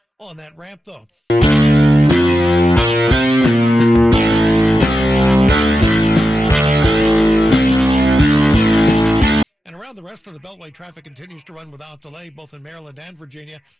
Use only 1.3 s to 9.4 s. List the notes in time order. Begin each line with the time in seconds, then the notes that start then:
Already playing: A#3 F4 A#4
1.42 D2 D3 A3 D4, kick, open hi-hat
1.76 open hi-hat
2.09 F2 F3 C4 F4, snare, open hi-hat
2.44 open hi-hat
2.77 A#2 A#3 F4 A#4, kick, open hi-hat
3.11 C3 C4 G4 C5, kick, open hi-hat
3.44 A#2 A#3 F4 A#4, snare, open hi-hat
3.80 snare
3.95 floor tom
4.12 A1 A2 E3 A3, kick, open hi-hat
4.31 snare
4.47 open hi-hat
4.80 C2 C3 G3 C4, snare, open hi-hat
5.15 open hi-hat
5.49 D2 D3 A3 D4, kick, open hi-hat
5.82 A1 A2 E3 A3, kick, open hi-hat
6.16 snare, open hi-hat
6.50 D2 D3 A3 D4, kick, open hi-hat
6.84 A1 A2 E3 A3, kick, open hi-hat
7.02 snare
7.18 open hi-hat
7.51 C2 C3 G3 C4, snare, open hi-hat
7.70 snare
7.86 open hi-hat
8.19 D2 D3 A3 D4, kick, open hi-hat
8.54 A1 A2 E3 A3, kick, open hi-hat
8.87 snare, open hi-hat
9.21 D2 D3 A3 D4, kick, open hi-hat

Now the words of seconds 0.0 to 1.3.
on that ramp, though.